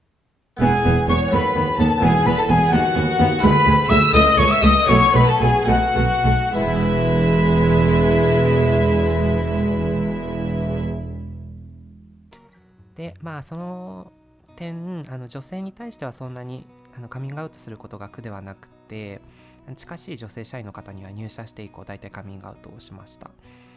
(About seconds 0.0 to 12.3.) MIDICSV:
0, 0, Header, 1, 8, 480
1, 0, Start_track
1, 0, Key_signature, 4, "major"
1, 0, Tempo, 470219
1, 628, Time_signature, 6, 3, 24, 8
1, 3982, Tempo, 503356
1, 5422, Tempo, 547945
1, 5902, Tempo, 583658
1, 11129, End_track
2, 0, Start_track
2, 0, Title_t, "Flute"
2, 0, Program_c, 0, 73
2, 632, Note_on_c, 0, 80, 81
2, 1080, Note_off_c, 0, 80, 0
2, 1110, Note_on_c, 0, 85, 84
2, 1172, Note_off_c, 0, 85, 0
2, 1348, Note_on_c, 0, 83, 82
2, 1827, Note_on_c, 0, 81, 80
2, 1842, Note_off_c, 0, 83, 0
2, 2070, Note_on_c, 0, 80, 91
2, 2085, Note_off_c, 0, 81, 0
2, 2308, Note_on_c, 0, 83, 88
2, 2323, Note_off_c, 0, 80, 0
2, 2417, Note_off_c, 0, 83, 0
2, 2423, Note_on_c, 0, 81, 82
2, 2537, Note_off_c, 0, 81, 0
2, 2543, Note_on_c, 0, 80, 92
2, 2775, Note_on_c, 0, 78, 94
2, 2791, Note_off_c, 0, 80, 0
2, 3486, Note_off_c, 0, 78, 0
2, 3492, Note_on_c, 0, 83, 104
2, 3973, Note_on_c, 0, 88, 103
2, 3988, Note_off_c, 0, 83, 0
2, 4199, Note_off_c, 0, 88, 0
2, 4205, Note_on_c, 0, 87, 106
2, 4444, Note_on_c, 0, 85, 94
2, 4458, Note_off_c, 0, 87, 0
2, 4563, Note_on_c, 0, 88, 96
2, 4577, Note_off_c, 0, 85, 0
2, 4682, Note_off_c, 0, 88, 0
2, 4687, Note_on_c, 0, 87, 98
2, 4923, Note_on_c, 0, 85, 112
2, 4937, Note_off_c, 0, 87, 0
2, 5179, Note_on_c, 0, 83, 95
2, 5193, Note_off_c, 0, 85, 0
2, 5295, Note_off_c, 0, 83, 0
2, 5301, Note_on_c, 0, 81, 94
2, 5422, Note_on_c, 0, 80, 92
2, 5435, Note_off_c, 0, 81, 0
2, 5658, Note_on_c, 0, 78, 96
2, 5671, Note_off_c, 0, 80, 0
2, 6376, Note_off_c, 0, 78, 0
2, 6381, Note_on_c, 0, 71, 77
2, 9885, Note_off_c, 0, 71, 0
2, 11129, End_track
3, 0, Start_track
3, 0, Title_t, "Violin section"
3, 0, Program_c, 1, 48
3, 620, Note_on_c, 1, 80, 91
3, 1073, Note_off_c, 1, 80, 0
3, 1108, Note_on_c, 1, 85, 107
3, 1190, Note_off_c, 1, 85, 0
3, 1352, Note_on_c, 1, 83, 87
3, 1820, Note_off_c, 1, 83, 0
3, 1825, Note_on_c, 1, 81, 97
3, 2063, Note_on_c, 1, 80, 94
3, 2066, Note_off_c, 1, 81, 0
3, 2305, Note_off_c, 1, 80, 0
3, 2312, Note_on_c, 1, 83, 100
3, 2427, Note_off_c, 1, 83, 0
3, 2428, Note_on_c, 1, 81, 88
3, 2541, Note_on_c, 1, 80, 105
3, 2548, Note_off_c, 1, 81, 0
3, 2784, Note_off_c, 1, 80, 0
3, 2785, Note_on_c, 1, 78, 106
3, 3495, Note_on_c, 1, 83, 117
3, 3503, Note_off_c, 1, 78, 0
3, 3971, Note_on_c, 1, 88, 127
3, 3979, Note_off_c, 1, 83, 0
3, 4202, Note_off_c, 1, 88, 0
3, 4205, Note_on_c, 1, 87, 111
3, 4281, Note_off_c, 1, 87, 0
3, 4438, Note_on_c, 1, 85, 111
3, 4549, Note_on_c, 1, 88, 121
3, 4557, Note_off_c, 1, 85, 0
3, 4675, Note_off_c, 1, 88, 0
3, 4678, Note_on_c, 1, 87, 121
3, 4913, Note_on_c, 1, 85, 105
3, 4922, Note_off_c, 1, 87, 0
3, 5160, Note_off_c, 1, 85, 0
3, 5164, Note_on_c, 1, 83, 101
3, 5287, Note_on_c, 1, 81, 96
3, 5290, Note_off_c, 1, 83, 0
3, 5417, Note_on_c, 1, 80, 104
3, 5418, Note_off_c, 1, 81, 0
3, 5652, Note_off_c, 1, 80, 0
3, 5656, Note_on_c, 1, 78, 91
3, 6377, Note_on_c, 1, 76, 97
3, 6380, Note_off_c, 1, 78, 0
3, 9883, Note_off_c, 1, 76, 0
3, 11129, End_track
4, 0, Start_track
4, 0, Title_t, "Violin section"
4, 0, Program_c, 2, 48
4, 631, Note_on_c, 2, 68, 81
4, 1079, Note_off_c, 2, 68, 0
4, 1115, Note_on_c, 2, 73, 88
4, 1349, Note_off_c, 2, 73, 0
4, 1357, Note_on_c, 2, 71, 73
4, 1832, Note_off_c, 2, 71, 0
4, 1833, Note_on_c, 2, 69, 79
4, 1915, Note_off_c, 2, 69, 0
4, 2070, Note_on_c, 2, 68, 83
4, 2303, Note_off_c, 2, 68, 0
4, 2307, Note_on_c, 2, 71, 85
4, 2426, Note_on_c, 2, 69, 84
4, 2427, Note_off_c, 2, 71, 0
4, 2546, Note_off_c, 2, 69, 0
4, 2549, Note_on_c, 2, 68, 86
4, 2786, Note_on_c, 2, 66, 82
4, 2787, Note_off_c, 2, 68, 0
4, 3489, Note_off_c, 2, 66, 0
4, 3498, Note_on_c, 2, 71, 96
4, 3974, Note_on_c, 2, 76, 108
4, 3980, Note_off_c, 2, 71, 0
4, 4051, Note_off_c, 2, 76, 0
4, 4210, Note_on_c, 2, 75, 107
4, 4439, Note_on_c, 2, 73, 100
4, 4440, Note_off_c, 2, 75, 0
4, 4560, Note_off_c, 2, 73, 0
4, 4560, Note_on_c, 2, 76, 93
4, 4677, Note_on_c, 2, 75, 105
4, 4679, Note_off_c, 2, 76, 0
4, 4915, Note_on_c, 2, 73, 97
4, 4921, Note_off_c, 2, 75, 0
4, 5160, Note_on_c, 2, 71, 95
4, 5161, Note_off_c, 2, 73, 0
4, 5287, Note_on_c, 2, 69, 88
4, 5291, Note_off_c, 2, 71, 0
4, 5413, Note_on_c, 2, 68, 92
4, 5418, Note_off_c, 2, 69, 0
4, 5651, Note_on_c, 2, 66, 80
4, 5655, Note_off_c, 2, 68, 0
4, 6364, Note_off_c, 2, 66, 0
4, 6378, Note_on_c, 2, 64, 79
4, 9884, Note_off_c, 2, 64, 0
4, 11129, End_track
5, 0, Start_track
5, 0, Title_t, "Harpsichord"
5, 0, Program_c, 3, 6
5, 579, Note_on_c, 3, 59, 48
5, 596, Note_on_c, 3, 64, 55
5, 609, Note_on_c, 3, 71, 53
5, 626, Note_on_c, 3, 40, 63
5, 844, Note_off_c, 3, 40, 0
5, 870, Note_on_c, 3, 40, 59
5, 1087, Note_off_c, 3, 40, 0
5, 1112, Note_on_c, 3, 40, 61
5, 1295, Note_off_c, 3, 59, 0
5, 1307, Note_on_c, 3, 59, 55
5, 1314, Note_off_c, 3, 64, 0
5, 1321, Note_off_c, 3, 71, 0
5, 1323, Note_on_c, 3, 66, 50
5, 1329, Note_off_c, 3, 40, 0
5, 1339, Note_on_c, 3, 69, 54
5, 1352, Note_on_c, 3, 39, 63
5, 1568, Note_off_c, 3, 39, 0
5, 1593, Note_on_c, 3, 39, 66
5, 1807, Note_off_c, 3, 39, 0
5, 1833, Note_on_c, 3, 39, 66
5, 2008, Note_off_c, 3, 59, 0
5, 2020, Note_on_c, 3, 59, 56
5, 2032, Note_off_c, 3, 66, 0
5, 2037, Note_on_c, 3, 64, 59
5, 2040, Note_off_c, 3, 69, 0
5, 2046, Note_off_c, 3, 39, 0
5, 2053, Note_on_c, 3, 68, 57
5, 2067, Note_on_c, 3, 40, 61
5, 2283, Note_off_c, 3, 40, 0
5, 2309, Note_on_c, 3, 40, 71
5, 2524, Note_off_c, 3, 40, 0
5, 2542, Note_on_c, 3, 40, 58
5, 2722, Note_off_c, 3, 59, 0
5, 2735, Note_on_c, 3, 59, 61
5, 2748, Note_off_c, 3, 64, 0
5, 2749, Note_on_c, 3, 66, 55
5, 2757, Note_off_c, 3, 68, 0
5, 2760, Note_off_c, 3, 40, 0
5, 2766, Note_on_c, 3, 71, 57
5, 2781, Note_on_c, 3, 39, 66
5, 2999, Note_off_c, 3, 39, 0
5, 3014, Note_on_c, 3, 39, 68
5, 3235, Note_off_c, 3, 39, 0
5, 3256, Note_on_c, 3, 39, 76
5, 3451, Note_on_c, 3, 56, 63
5, 3455, Note_off_c, 3, 59, 0
5, 3463, Note_off_c, 3, 66, 0
5, 3467, Note_on_c, 3, 64, 59
5, 3472, Note_off_c, 3, 71, 0
5, 3474, Note_off_c, 3, 39, 0
5, 3484, Note_on_c, 3, 71, 60
5, 3496, Note_on_c, 3, 38, 71
5, 3714, Note_off_c, 3, 38, 0
5, 3735, Note_on_c, 3, 38, 70
5, 3955, Note_off_c, 3, 38, 0
5, 3980, Note_on_c, 3, 38, 68
5, 4167, Note_off_c, 3, 56, 0
5, 4168, Note_on_c, 3, 57, 59
5, 4170, Note_off_c, 3, 64, 0
5, 4182, Note_on_c, 3, 64, 66
5, 4183, Note_off_c, 3, 71, 0
5, 4188, Note_off_c, 3, 38, 0
5, 4197, Note_on_c, 3, 69, 63
5, 4209, Note_on_c, 3, 37, 67
5, 4421, Note_off_c, 3, 37, 0
5, 4441, Note_on_c, 3, 37, 68
5, 4657, Note_off_c, 3, 37, 0
5, 4684, Note_on_c, 3, 37, 78
5, 4868, Note_off_c, 3, 57, 0
5, 4879, Note_on_c, 3, 57, 60
5, 4884, Note_off_c, 3, 64, 0
5, 4895, Note_off_c, 3, 69, 0
5, 4896, Note_on_c, 3, 64, 59
5, 4900, Note_off_c, 3, 37, 0
5, 4907, Note_on_c, 3, 66, 61
5, 4923, Note_on_c, 3, 47, 70
5, 5146, Note_off_c, 3, 47, 0
5, 5173, Note_on_c, 3, 47, 70
5, 5399, Note_off_c, 3, 47, 0
5, 5425, Note_on_c, 3, 47, 63
5, 5612, Note_off_c, 3, 57, 0
5, 5622, Note_on_c, 3, 57, 59
5, 5625, Note_off_c, 3, 64, 0
5, 5631, Note_off_c, 3, 66, 0
5, 5635, Note_on_c, 3, 63, 62
5, 5637, Note_off_c, 3, 47, 0
5, 5649, Note_on_c, 3, 66, 62
5, 5661, Note_on_c, 3, 47, 66
5, 5880, Note_off_c, 3, 47, 0
5, 5900, Note_on_c, 3, 47, 66
5, 6115, Note_off_c, 3, 47, 0
5, 6136, Note_on_c, 3, 47, 65
5, 6343, Note_off_c, 3, 57, 0
5, 6349, Note_off_c, 3, 63, 0
5, 6355, Note_off_c, 3, 47, 0
5, 6355, Note_off_c, 3, 66, 0
5, 6379, Note_on_c, 3, 52, 63
5, 6436, Note_on_c, 3, 59, 66
5, 6494, Note_on_c, 3, 64, 64
5, 6551, Note_on_c, 3, 68, 59
5, 6607, Note_on_c, 3, 76, 61
5, 10441, Note_off_c, 3, 52, 0
5, 10488, Note_off_c, 3, 59, 0
5, 10517, Note_off_c, 3, 64, 0
5, 10546, Note_off_c, 3, 68, 0
5, 10574, Note_off_c, 3, 76, 0
5, 11129, End_track
6, 0, Start_track
6, 0, Title_t, "Viola section"
6, 0, Program_c, 4, 48
6, 630, Note_on_c, 4, 59, 77
6, 711, Note_off_c, 4, 59, 0
6, 865, Note_on_c, 4, 59, 61
6, 946, Note_off_c, 4, 59, 0
6, 1115, Note_on_c, 4, 59, 67
6, 1197, Note_off_c, 4, 59, 0
6, 1355, Note_on_c, 4, 59, 68
6, 1437, Note_off_c, 4, 59, 0
6, 1596, Note_on_c, 4, 59, 61
6, 1678, Note_off_c, 4, 59, 0
6, 1827, Note_on_c, 4, 59, 67
6, 1909, Note_off_c, 4, 59, 0
6, 2066, Note_on_c, 4, 59, 78
6, 2148, Note_off_c, 4, 59, 0
6, 2310, Note_on_c, 4, 59, 67
6, 2392, Note_off_c, 4, 59, 0
6, 2548, Note_on_c, 4, 59, 66
6, 2630, Note_off_c, 4, 59, 0
6, 2786, Note_on_c, 4, 59, 79
6, 2867, Note_off_c, 4, 59, 0
6, 3024, Note_on_c, 4, 59, 68
6, 3105, Note_off_c, 4, 59, 0
6, 3254, Note_on_c, 4, 59, 73
6, 3336, Note_off_c, 4, 59, 0
6, 3491, Note_on_c, 4, 56, 90
6, 3573, Note_off_c, 4, 56, 0
6, 3737, Note_on_c, 4, 56, 71
6, 3818, Note_off_c, 4, 56, 0
6, 3980, Note_on_c, 4, 56, 75
6, 4057, Note_off_c, 4, 56, 0
6, 4211, Note_on_c, 4, 57, 84
6, 4287, Note_off_c, 4, 57, 0
6, 4444, Note_on_c, 4, 57, 70
6, 4520, Note_off_c, 4, 57, 0
6, 4680, Note_on_c, 4, 57, 79
6, 4756, Note_off_c, 4, 57, 0
6, 4925, Note_on_c, 4, 57, 86
6, 5002, Note_off_c, 4, 57, 0
6, 5168, Note_on_c, 4, 57, 74
6, 5244, Note_off_c, 4, 57, 0
6, 5417, Note_on_c, 4, 57, 66
6, 5487, Note_off_c, 4, 57, 0
6, 5650, Note_on_c, 4, 57, 75
6, 5720, Note_off_c, 4, 57, 0
6, 5896, Note_on_c, 4, 57, 63
6, 5962, Note_off_c, 4, 57, 0
6, 6133, Note_on_c, 4, 57, 68
6, 6199, Note_off_c, 4, 57, 0
6, 6376, Note_on_c, 4, 56, 85
6, 9882, Note_off_c, 4, 56, 0
6, 11129, End_track
7, 0, Start_track
7, 0, Title_t, "Cello section"
7, 0, Program_c, 5, 48
7, 629, Note_on_c, 5, 40, 80
7, 711, Note_off_c, 5, 40, 0
7, 871, Note_on_c, 5, 40, 66
7, 953, Note_off_c, 5, 40, 0
7, 1110, Note_on_c, 5, 40, 72
7, 1192, Note_off_c, 5, 40, 0
7, 1353, Note_on_c, 5, 39, 84
7, 1435, Note_off_c, 5, 39, 0
7, 1594, Note_on_c, 5, 39, 71
7, 1675, Note_off_c, 5, 39, 0
7, 1830, Note_on_c, 5, 39, 74
7, 1912, Note_off_c, 5, 39, 0
7, 2065, Note_on_c, 5, 40, 84
7, 2147, Note_off_c, 5, 40, 0
7, 2305, Note_on_c, 5, 40, 80
7, 2386, Note_off_c, 5, 40, 0
7, 2544, Note_on_c, 5, 40, 69
7, 2625, Note_off_c, 5, 40, 0
7, 2779, Note_on_c, 5, 39, 89
7, 2860, Note_off_c, 5, 39, 0
7, 3017, Note_on_c, 5, 39, 73
7, 3099, Note_off_c, 5, 39, 0
7, 3255, Note_on_c, 5, 39, 86
7, 3337, Note_off_c, 5, 39, 0
7, 3496, Note_on_c, 5, 38, 90
7, 3577, Note_off_c, 5, 38, 0
7, 3734, Note_on_c, 5, 38, 88
7, 3815, Note_off_c, 5, 38, 0
7, 3975, Note_on_c, 5, 38, 80
7, 4052, Note_off_c, 5, 38, 0
7, 4204, Note_on_c, 5, 37, 88
7, 4280, Note_off_c, 5, 37, 0
7, 4441, Note_on_c, 5, 37, 78
7, 4517, Note_off_c, 5, 37, 0
7, 4674, Note_on_c, 5, 37, 85
7, 4751, Note_off_c, 5, 37, 0
7, 4919, Note_on_c, 5, 47, 91
7, 4996, Note_off_c, 5, 47, 0
7, 5165, Note_on_c, 5, 47, 80
7, 5242, Note_off_c, 5, 47, 0
7, 5422, Note_on_c, 5, 47, 78
7, 5492, Note_off_c, 5, 47, 0
7, 5655, Note_on_c, 5, 47, 88
7, 5725, Note_off_c, 5, 47, 0
7, 5896, Note_on_c, 5, 47, 73
7, 5962, Note_off_c, 5, 47, 0
7, 6134, Note_on_c, 5, 47, 78
7, 6200, Note_off_c, 5, 47, 0
7, 6377, Note_on_c, 5, 40, 81
7, 9883, Note_off_c, 5, 40, 0
7, 11129, End_track
8, 0, Start_track
8, 0, Title_t, "Double bass section"
8, 0, Program_c, 6, 48
8, 623, Note_on_c, 6, 28, 83
8, 704, Note_off_c, 6, 28, 0
8, 874, Note_on_c, 6, 28, 66
8, 956, Note_off_c, 6, 28, 0
8, 1112, Note_on_c, 6, 28, 72
8, 1194, Note_off_c, 6, 28, 0
8, 1358, Note_on_c, 6, 39, 80
8, 1440, Note_off_c, 6, 39, 0
8, 1595, Note_on_c, 6, 39, 75
8, 1677, Note_off_c, 6, 39, 0
8, 1832, Note_on_c, 6, 39, 75
8, 1913, Note_off_c, 6, 39, 0
8, 2071, Note_on_c, 6, 28, 88
8, 2153, Note_off_c, 6, 28, 0
8, 2310, Note_on_c, 6, 28, 76
8, 2392, Note_off_c, 6, 28, 0
8, 2547, Note_on_c, 6, 28, 79
8, 2629, Note_off_c, 6, 28, 0
8, 2786, Note_on_c, 6, 39, 83
8, 2867, Note_off_c, 6, 39, 0
8, 3021, Note_on_c, 6, 39, 80
8, 3102, Note_off_c, 6, 39, 0
8, 3264, Note_on_c, 6, 39, 86
8, 3345, Note_off_c, 6, 39, 0
8, 3504, Note_on_c, 6, 38, 100
8, 3586, Note_off_c, 6, 38, 0
8, 3740, Note_on_c, 6, 38, 80
8, 3821, Note_off_c, 6, 38, 0
8, 3983, Note_on_c, 6, 38, 86
8, 4059, Note_off_c, 6, 38, 0
8, 4210, Note_on_c, 6, 37, 84
8, 4286, Note_off_c, 6, 37, 0
8, 4438, Note_on_c, 6, 37, 95
8, 4514, Note_off_c, 6, 37, 0
8, 4676, Note_on_c, 6, 37, 87
8, 4752, Note_off_c, 6, 37, 0
8, 4914, Note_on_c, 6, 35, 93
8, 4990, Note_off_c, 6, 35, 0
8, 5162, Note_on_c, 6, 35, 75
8, 5239, Note_off_c, 6, 35, 0
8, 5419, Note_on_c, 6, 35, 82
8, 5489, Note_off_c, 6, 35, 0
8, 5650, Note_on_c, 6, 35, 83
8, 5721, Note_off_c, 6, 35, 0
8, 5902, Note_on_c, 6, 35, 83
8, 5968, Note_off_c, 6, 35, 0
8, 6137, Note_on_c, 6, 35, 75
8, 6203, Note_off_c, 6, 35, 0
8, 6380, Note_on_c, 6, 28, 88
8, 9884, Note_off_c, 6, 28, 0
8, 11129, End_track
0, 0, End_of_file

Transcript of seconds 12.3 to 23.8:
でまあその点あの女性に対してはそんなにあのカミングアウトすることが苦ではなくて近しい女性社員の方には入社して以降大体カミングアウトをしました。